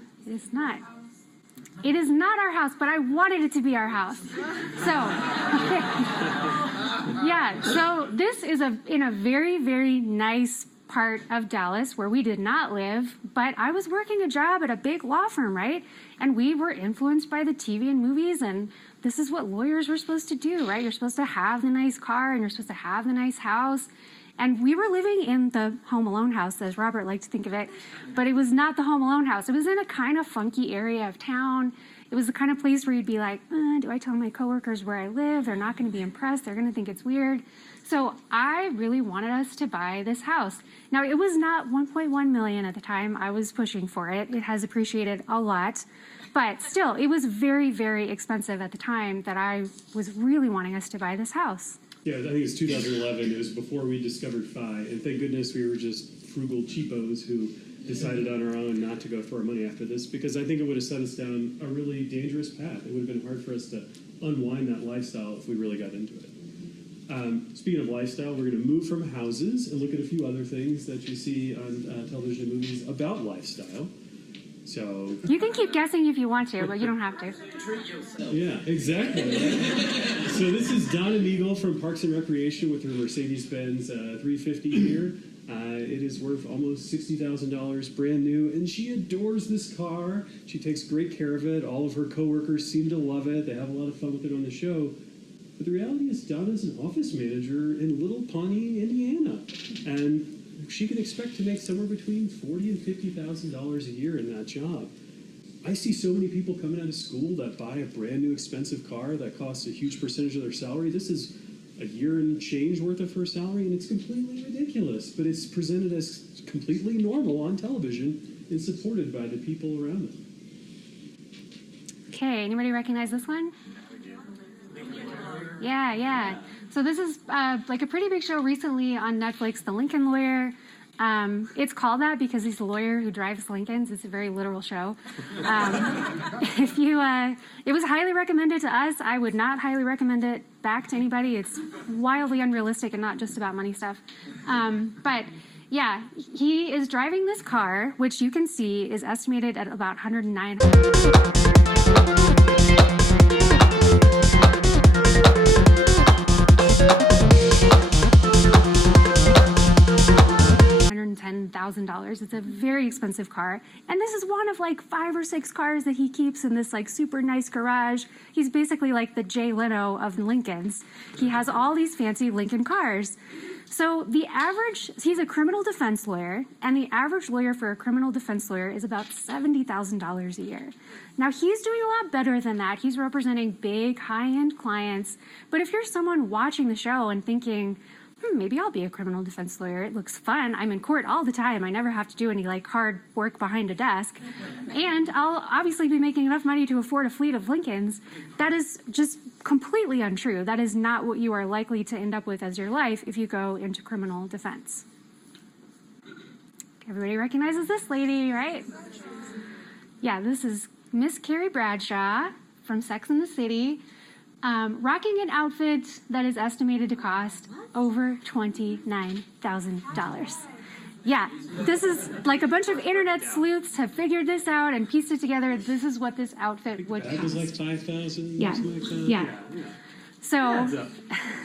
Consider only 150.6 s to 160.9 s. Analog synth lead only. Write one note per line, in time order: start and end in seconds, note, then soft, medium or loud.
150.73 150.92 A#4 loud
151.04 151.23 A#4 medium
151.66 151.78 A4 medium
151.86 151.99 A4 medium
152.07 152.25 F4 medium
152.38 152.56 C5 loud
152.68 152.87 C5 loud
153.30 153.43 A#4 medium
153.51 153.63 A#4 medium
153.71 153.90 A4 loud
154.02 154.21 C5 loud
154.33 154.51 C5 loud
154.94 155.07 A#4 medium
155.15 155.27 A#4 medium
155.36 155.54 A4 medium
155.66 155.85 C5 loud
155.97 156.16 C5 medium
156.59 156.71 C5 medium
156.79 156.92 C#5 medium
157.00 157.19 D#5 loud
157.31 157.49 A#4 loud
157.62 157.80 A#4 loud
158.23 158.36 A4 medium
158.44 158.56 A4 medium
158.64 158.83 F4 medium
158.95 159.14 C5 loud
159.26 159.45 C5 medium
159.88 160.00 A#4 medium
160.08 160.21 A#4 medium
160.29 160.47 A4 medium
160.59 160.78 A#4 loud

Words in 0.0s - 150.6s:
It is not. It is not our house, but I wanted it to be our house. So, yeah. So this is a in a very very nice part of Dallas where we did not live, but I was working a job at a big law firm, right? And we were influenced by the TV and movies, and this is what lawyers were supposed to do, right? You're supposed to have the nice car and you're supposed to have the nice house. And we were living in the Home Alone house, as Robert liked to think of it, but it was not the Home Alone house. It was in a kind of funky area of town. It was the kind of place where you'd be like, uh, do I tell my coworkers where I live? They're not going to be impressed. They're going to think it's weird. So I really wanted us to buy this house. Now it was not 1.1 million at the time I was pushing for it. It has appreciated a lot, but still it was very very expensive at the time that I was really wanting us to buy this house. Yeah, I think it's 2011. It was before we discovered Fi, and thank goodness we were just frugal cheapos who decided on our own not to go for our money after this because I think it would have set us down a really dangerous path. It would have been hard for us to unwind that lifestyle if we really got into it. Um, speaking of lifestyle, we're going to move from houses and look at a few other things that you see on uh, television and movies about lifestyle. So you can keep guessing if you want to, but you don't have to. Treat yourself. Yeah, exactly. so this is Donna Meagle from Parks and Recreation with her Mercedes-Benz uh, 350 here. Uh, it is worth almost sixty thousand dollars, brand new, and she adores this car. She takes great care of it. All of her coworkers seem to love it. They have a lot of fun with it on the show. But the reality is, Donna's an office manager in Little Pawnee, Indiana, and she can expect to make somewhere between forty and fifty thousand dollars a year in that job. I see so many people coming out of school that buy a brand new expensive car that costs a huge percentage of their salary. This is a year and change worth of her salary, and it's completely ridiculous. But it's presented as completely normal on television and supported by the people around them. Okay, anybody recognize this one? Yeah, yeah. So this is uh, like a pretty big show recently on Netflix, The Lincoln Lawyer. Um, it's called that because he's a lawyer who drives Lincolns. It's a very literal show. Um, if you, uh, it was highly recommended to us. I would not highly recommend it back to anybody. It's wildly unrealistic and not just about money stuff. Um, but yeah, he is driving this car, which you can see is estimated at about $109,000,